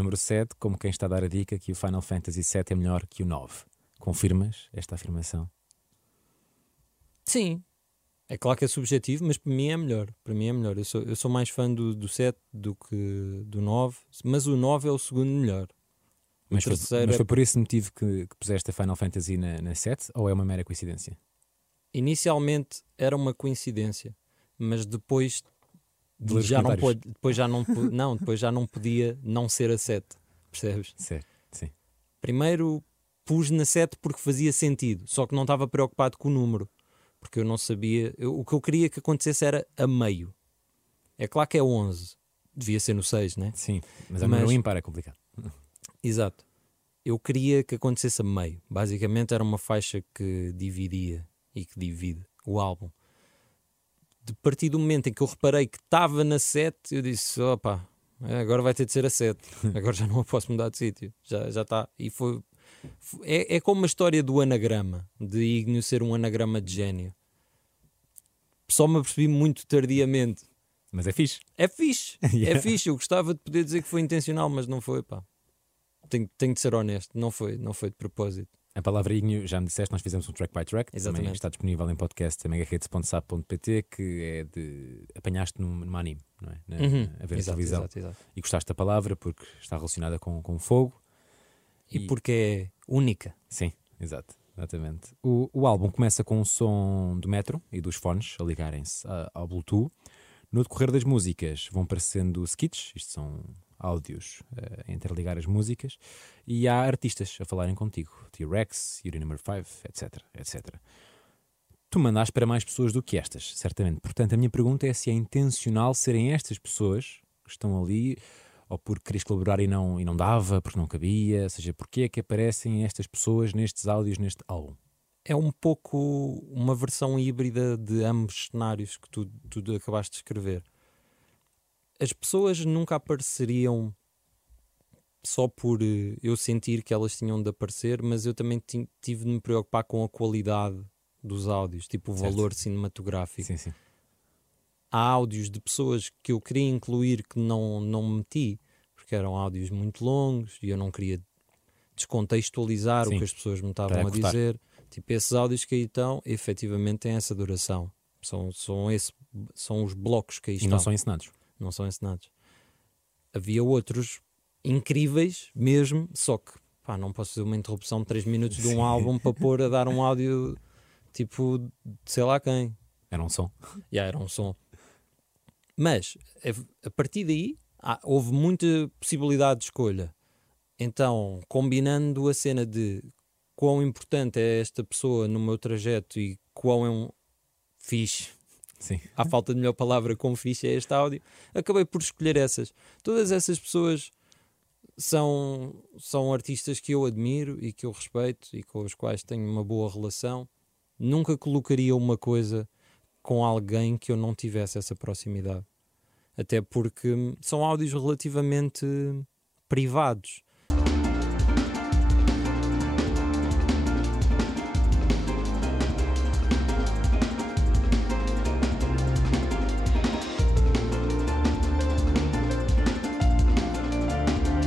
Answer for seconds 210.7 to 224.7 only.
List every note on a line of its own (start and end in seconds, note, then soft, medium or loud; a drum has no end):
210.70 211.03 D2 medium
210.70 211.02 A#3 medium
210.70 214.71 C4 medium
210.70 211.02 D4 medium
210.70 214.71 D4 medium
210.70 211.02 F4 medium
210.70 211.02 A4 medium
210.70 214.71 A4 medium
210.70 211.03 C5 medium
210.78 cross-stick soft
210.78 closed hi-hat soft
210.86 snare loud
210.86 closed hi-hat medium
210.86 closed hi-hat loud
210.96 cross-stick soft
211.04 211.38 A#1 medium
211.04 211.20 A#3 loud
211.04 211.20 D4 medium
211.04 211.20 F4 medium
211.04 211.20 A4 medium
211.04 211.20 F5 loud
211.04 closed hi-hat medium
211.04 shaker medium
211.13 snare medium
211.22 closed hi-hat medium
211.31 shaker soft
211.39 kick loud
211.39 snare soft
211.39 closed hi-hat medium
211.39 shaker medium
211.48 211.58 A#3 loud
211.48 211.58 D4 medium
211.48 211.58 F4 medium
211.48 211.58 A4 medium
211.48 211.58 D5 loud
211.57 snare loud
211.57 closed hi-hat medium
211.57 closed hi-hat loud
211.66 snare medium
211.66 shaker soft
211.74 212.43 A#3 medium
211.74 212.43 D4 medium
211.74 212.43 F4 medium
211.74 212.44 A4 medium
211.74 212.44 F5 loud
211.74 closed hi-hat medium
211.74 shaker medium
211.84 closed hi-hat soft
211.92 212.44 A#1 loud
211.92 kick loud
211.92 closed hi-hat medium
212.01 shaker soft
212.10 kick loud
212.10 closed hi-hat medium
212.10 shaker medium
212.19 cross-stick soft
212.19 snare soft
212.28 snare loud
212.28 closed hi-hat medium
212.28 open hi-hat medium
212.45 212.79 A#1 medium
212.45 212.78 A#3 medium
212.45 212.78 D4 medium
212.45 212.79 F4 medium
212.45 212.79 A4 medium
212.45 212.79 C5 medium
212.45 closed hi-hat medium
212.45 shaker medium
212.54 snare soft
212.63 closed hi-hat medium
212.72 snare soft
212.72 shaker soft
212.80 213.85 D2 medium
212.80 213.13 A#3 loud
212.80 213.14 D4 medium
212.80 213.14 F4 medium
212.80 213.14 A4 medium
212.80 213.14 D5 loud
212.80 closed hi-hat medium
212.80 shaker medium
212.98 snare loud
212.98 closed hi-hat medium
213.07 kick medium
213.07 shaker soft
213.14 213.84 A#3 medium
213.14 213.84 D4 medium
213.14 213.84 F4 medium
213.14 213.85 A4 medium
213.14 213.85 C5 medium
213.14 snare soft
213.14 closed hi-hat medium
213.14 shaker medium
213.34 closed hi-hat medium
213.43 snare soft
213.43 shaker soft
213.51 kick medium
213.51 closed hi-hat medium
213.51 shaker medium
213.60 cross-stick soft
213.60 closed hi-hat soft
213.68 snare loud
213.68 closed hi-hat medium
213.78 cross-stick soft
213.86 214.20 A#1 medium
213.86 214.02 A#3 medium
213.86 214.02 D4 medium
213.86 214.02 F4 medium
213.86 214.02 A4 medium
213.86 214.02 F5 medium
213.86 closed hi-hat medium
213.86 shaker medium
213.96 snare medium
214.04 closed hi-hat medium
214.13 shaker soft
214.21 kick loud
214.21 snare soft
214.21 closed hi-hat medium
214.21 shaker medium
214.30 214.40 A#3 loud
214.30 214.40 D4 medium
214.30 214.40 F4 medium
214.30 214.41 A4 medium
214.30 214.41 D5 loud
214.39 snare loud
214.39 closed hi-hat medium
214.48 snare medium
214.48 shaker soft
214.56 215.25 A#3 medium
214.56 215.25 D#4 medium
214.56 215.26 G4 medium
214.56 215.26 G#4 medium
214.56 215.26 F5 medium
214.56 closed hi-hat medium
214.56 shaker medium
214.65 closed hi-hat soft
214.75 215.26 G#1 loud
214.75 220.35 A#3 medium
214.75 224.67 C4 medium
214.75 217.54 G5 medium
214.75 kick loud
214.75 closed hi-hat loud
214.75 closed hi-hat medium
214.84 shaker soft
214.92 kick loud
214.92 closed hi-hat medium
214.92 shaker medium
215.01 cross-stick soft
215.01 snare soft
215.10 snare loud
215.10 closed hi-hat medium
215.10 open hi-hat medium
215.27 215.61 G#1 medium
215.27 215.60 A#3 medium
215.27 215.61 D#4 medium
215.27 215.61 G4 medium
215.27 215.61 G#4 medium
215.27 215.61 C5 loud
215.27 closed hi-hat medium
215.27 shaker medium
215.37 snare soft
215.45 closed hi-hat medium
215.54 snare soft
215.54 shaker soft
215.62 216.67 C2 medium
215.62 215.96 A#3 loud
215.62 215.96 D#4 medium
215.62 215.96 G4 medium
215.62 215.96 G#4 medium
215.62 215.96 D#5 loud
215.62 closed hi-hat medium
215.62 shaker medium
215.81 snare loud
215.81 closed hi-hat medium
215.90 kick medium
215.90 shaker soft
215.97 216.66 A#3 medium
215.97 216.66 D#4 medium
215.97 216.67 G4 medium
215.97 216.67 G#4 medium
215.97 216.67 C5 medium
215.97 snare soft
215.97 closed hi-hat medium
215.97 shaker medium
216.16 closed hi-hat medium
216.25 snare soft
216.25 shaker soft
216.33 kick medium
216.33 closed hi-hat medium
216.33 shaker medium
216.42 cross-stick soft
216.42 closed hi-hat soft
216.51 snare loud
216.51 closed hi-hat loud
216.60 cross-stick soft
216.68 217.03 G#1 medium
216.68 216.84 A#3 medium
216.68 216.84 D#4 medium
216.68 216.84 G4 medium
216.68 216.85 G#4 medium
216.68 216.85 F5 medium
216.68 closed hi-hat medium
216.68 shaker medium
216.79 snare medium
216.86 closed hi-hat medium
216.96 shaker soft
217.04 kick medium
217.04 snare soft
217.04 closed hi-hat medium
217.04 shaker medium
217.12 217.22 A#3 medium
217.12 217.22 D#4 medium
217.12 217.23 G4 medium
217.12 217.23 G#4 medium
217.12 217.23 D#5 loud
217.22 snare loud
217.22 closed hi-hat medium
217.31 snare medium
217.31 shaker soft
217.38 218.07 A#3 medium
217.38 218.08 D#4 medium
217.38 218.08 G4 medium
217.38 218.08 G#4 medium
217.38 218.08 F5 medium
217.38 closed hi-hat medium
217.38 shaker medium
217.49 closed hi-hat soft
217.57 218.08 G#1 loud
217.57 220.37 F4 medium
217.57 kick loud
217.57 closed hi-hat medium
217.66 shaker soft
217.75 kick loud
217.75 closed hi-hat medium
217.75 shaker medium
217.84 cross-stick soft
217.84 snare soft
217.92 snare loud
217.92 closed hi-hat loud
217.92 open hi-hat medium
218.09 218.44 G#1 medium
218.09 218.43 A#3 medium
218.09 218.43 D#4 medium
218.09 218.43 G4 medium
218.09 218.43 G#4 medium
218.09 218.43 C5 loud
218.09 closed hi-hat medium
218.09 shaker medium
218.19 snare soft
218.27 closed hi-hat loud
218.27 closed hi-hat medium
218.37 snare soft
218.37 shaker soft
218.44 219.50 C2 medium
218.44 218.78 A#3 medium
218.44 218.78 D#4 medium
218.44 218.78 G4 medium
218.44 218.79 G#4 medium
218.44 218.79 D#5 loud
218.44 closed hi-hat medium
218.44 shaker medium
218.62 snare loud
218.62 closed hi-hat medium
218.62 closed hi-hat loud
218.72 kick medium
218.72 shaker soft
218.79 219.48 A#3 medium
218.79 219.49 D#4 medium
218.79 219.49 G4 medium
218.79 219.49 G#4 medium
218.79 219.50 C5 medium
218.79 snare soft
218.79 closed hi-hat medium
218.79 shaker medium
218.98 closed hi-hat medium
218.98 closed hi-hat loud
219.07 snare soft
219.07 shaker soft
219.16 kick medium
219.16 closed hi-hat medium
219.16 shaker medium
219.25 cross-stick soft
219.25 snare soft
219.25 closed hi-hat soft
219.33 snare loud
219.33 closed hi-hat loud
219.33 closed hi-hat medium
219.43 cross-stick soft
219.43 shaker soft
219.51 219.85 G#1 medium
219.51 219.67 A#3 medium
219.51 219.67 D#4 medium
219.51 219.67 G4 medium
219.51 219.67 G#4 medium
219.51 219.67 F5 loud
219.51 closed hi-hat medium
219.51 shaker medium
219.60 snare medium
219.69 closed hi-hat medium
219.69 reverse cymbal medium
219.78 shaker soft
219.86 kick loud
219.86 snare soft
219.86 closed hi-hat medium
219.86 shaker medium
219.95 220.11 A#3 medium
219.95 220.11 D#4 medium
219.95 220.11 G4 medium
219.95 220.11 G#4 medium
219.95 220.11 D#5 loud
220.04 snare loud
220.04 closed hi-hat loud
220.04 closed hi-hat medium
220.12 220.38 A#3 medium
220.12 220.38 D#4 medium
220.12 220.38 G4 medium
220.12 220.38 G#4 medium
220.12 220.39 D#5 medium
220.12 snare medium
220.12 shaker soft
220.22 closed hi-hat medium
220.22 shaker medium
220.38 220.91 A#1 loud
220.38 224.67 D4 medium
220.38 220.57 A#4 medium
220.38 223.19 A5 loud
220.38 kick loud
220.38 closed hi-hat medium
220.38 closed hi-hat loud
220.48 shaker soft
220.56 221.11 A4 medium
220.56 kick loud
220.56 closed hi-hat medium
220.56 shaker medium
220.66 cross-stick soft
220.66 snare soft
220.74 snare loud
220.74 closed hi-hat loud
220.74 open hi-hat medium
220.92 221.26 A#1 medium
220.92 221.25 A#3 medium
220.92 221.25 D4 medium
220.92 221.26 F4 medium
220.92 221.26 A4 medium
220.92 221.26 C5 loud
220.92 closed hi-hat medium
220.92 shaker medium
221.02 snare soft
221.08 221.82 A#4 medium
221.08 closed hi-hat loud
221.08 closed hi-hat medium
221.19 snare soft
221.19 shaker soft
221.27 222.32 D2 medium
221.27 221.61 A#3 loud
221.27 221.61 D4 medium
221.27 221.61 F4 loud
221.27 221.61 D5 loud
221.27 221.61 A5 medium
221.27 closed hi-hat medium
221.27 shaker medium
221.44 snare loud
221.44 closed hi-hat medium
221.44 closed hi-hat loud
221.54 kick medium
221.54 shaker soft
221.62 222.31 A#3 medium
221.62 222.31 D4 medium
221.62 222.31 F4 medium
221.62 222.32 A4 medium
221.62 222.32 C5 medium
221.62 snare soft
221.62 closed hi-hat medium
221.62 shaker medium
221.79 222.13 C5 loud
221.79 closed hi-hat medium
221.79 closed hi-hat loud
221.89 snare soft
221.89 shaker soft
221.98 kick medium
221.98 closed hi-hat medium
221.98 shaker medium
222.07 cross-stick soft
222.07 closed hi-hat soft
222.15 222.48 A#4 loud
222.15 snare loud
222.15 closed hi-hat loud
222.15 closed hi-hat medium
222.25 cross-stick soft
222.33 222.67 A#1 medium
222.33 222.49 A#3 medium
222.33 222.49 D4 medium
222.33 222.49 F4 medium
222.33 222.49 A4 medium
222.33 222.49 F5 loud
222.33 closed hi-hat medium
222.33 shaker medium
222.42 snare medium
222.50 223.23 C5 loud
222.50 closed hi-hat medium
222.60 shaker soft
222.69 kick loud
222.69 snare soft
222.69 closed hi-hat medium
222.69 shaker medium
222.77 222.87 A#3 loud
222.77 222.87 D4 medium
222.77 222.87 F4 medium
222.77 222.87 A4 medium
222.77 222.88 D5 loud
222.86 snare loud
222.86 closed hi-hat medium
222.86 closed hi-hat loud
222.95 snare medium
222.95 shaker soft
223.03 223.72 A#3 medium
223.03 223.72 D4 medium
223.03 223.73 F4 medium
223.03 223.73 A4 medium
223.03 223.73 F5 medium
223.03 closed hi-hat medium
223.03 shaker medium
223.13 closed hi-hat soft
223.20 223.73 A#1 loud
223.20 224.67 G4 loud
223.20 223.87 F5 loud
223.20 kick loud
223.20 closed hi-hat medium
223.30 shaker soft
223.39 kick loud
223.39 closed hi-hat medium
223.39 shaker medium
223.48 cross-stick soft
223.48 snare soft
223.57 snare loud
223.57 closed hi-hat loud
223.57 open hi-hat medium
223.74 224.08 A#1 medium
223.74 224.08 A#3 medium
223.74 224.08 D4 medium
223.74 224.08 F4 medium
223.74 224.08 A4 medium
223.74 224.08 C5 loud
223.74 closed hi-hat medium
223.74 shaker medium
223.83 snare medium
223.91 224.08 D5 loud
223.91 closed hi-hat medium
224.01 snare soft
224.01 shaker soft
224.08 224.67 D2 medium
224.08 224.43 A#3 loud
224.08 224.43 D4 medium
224.08 224.43 F4 medium
224.08 224.43 A4 medium
224.08 224.43 D5 loud
224.08 224.67 F5 loud
224.08 closed hi-hat medium
224.08 shaker medium
224.27 snare loud
224.27 closed hi-hat medium
224.36 kick medium
224.36 shaker soft
224.44 224.67 A#3 medium
224.44 224.67 D4 medium
224.44 224.67 F4 medium
224.44 224.67 A4 medium
224.44 224.67 C5 medium
224.44 snare soft
224.44 closed hi-hat medium
224.44 shaker medium
224.62 closed hi-hat medium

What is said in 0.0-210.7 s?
número 7, como quem está a dar a dica que o Final Fantasy 7 é melhor que o 9. Confirmas esta afirmação? Sim. É claro que é subjetivo, mas para mim é melhor. Para mim é melhor. Eu sou, eu sou mais fã do, do 7 do que do 9, mas o 9 é o segundo melhor. Mas foi, mas é- foi por esse motivo que, que puseste a Final Fantasy na, na 7 ou é uma mera coincidência? Inicialmente era uma coincidência, mas depois De já não depois já não, não, depois já não podia não ser a 7. Percebes? Certo, sim. Primeiro pus na 7 porque fazia sentido, só que não estava preocupado com o número, porque eu não sabia. eu- o que eu queria que acontecesse era a meio. É claro que é 11, devia ser no 6, né? Sim, mas a Mas- número ímpar é complicado. Exato. Eu queria que acontecesse a meio. Basicamente era uma faixa que dividia e que divide o álbum. De partir do momento em que eu reparei que estava na 7, eu disse: opa, agora vai ter de ser a 7. Agora já não a posso mudar de sítio. Já já está. E foi. foi- É, é como a história do anagrama, de Ignio ser um anagrama de gênio. Só me apercebi muito tardiamente. Mas é fixe. É fixe, Yeah. é fixe. Eu gostava de poder dizer que foi intencional, mas não foi, pá. Tenho, tenho de ser honesto, não foi, não foi de propósito. A palavra Ignio, já me disseste, nós fizemos um track by track, também Exatamente. está disponível em podcast megaredes.sap.pt, que é de. apanhaste num, num anime, não é? Na- Uhum. A ver a exato, televisão. exato, exato. E gostaste da palavra porque está relacionada com, com fogo. E, porque é única. Sim, exato. Exatamente. O, o álbum começa com o som do metro e dos fones a ligarem-se a- ao Bluetooth. No decorrer das músicas vão aparecendo skits, isto são áudios a interligar as músicas, e há artistas a falarem contigo. T-Rex, Yuri Number 5, etc, etc. Tu mandaste para mais pessoas do que estas, certamente. Portanto, a minha pergunta é se é intencional serem estas pessoas que estão ali, ou porque querias colaborar e não, e não dava, porque não cabia, ou seja, porque é que aparecem estas pessoas nestes áudios, neste álbum? É um pouco uma versão híbrida de ambos os cenários que tu, tu acabaste de escrever. As pessoas nunca apareceriam só por eh, eu sentir que elas tinham de aparecer, mas eu também ti- tive de me preocupar com a qualidade dos áudios, tipo o Certo. valor cinematográfico. Sim, sim. Há áudios de pessoas que eu queria incluir que não, não meti, porque eram áudios muito longos e eu não queria descontextualizar Sim. o que as pessoas me estavam Para a cortar. dizer. Tipo, esses áudios que aí estão, efetivamente têm essa duração. São, são, esse, são os blocos que aí E estão não são ensinados. Não são ensinados. Havia outros incríveis mesmo, só que pá, não posso fazer uma interrupção de 3 minutos de um Sim. álbum para pôr a dar um áudio tipo de sei lá quem. Era um som. Já era um som. Mas a, a partir daí há- houve muita possibilidade de escolha. Então, combinando a cena de quão importante é esta pessoa no meu trajeto e quão é um fixe Sim. à falta de melhor palavra, com fixe é este áudio, acabei por escolher essas. Todas essas pessoas são, são artistas que eu admiro e que eu respeito e com os quais tenho uma boa relação. Nunca colocaria uma coisa com alguém que eu não tivesse essa proximidade. Até porque são áudios relativamente privados.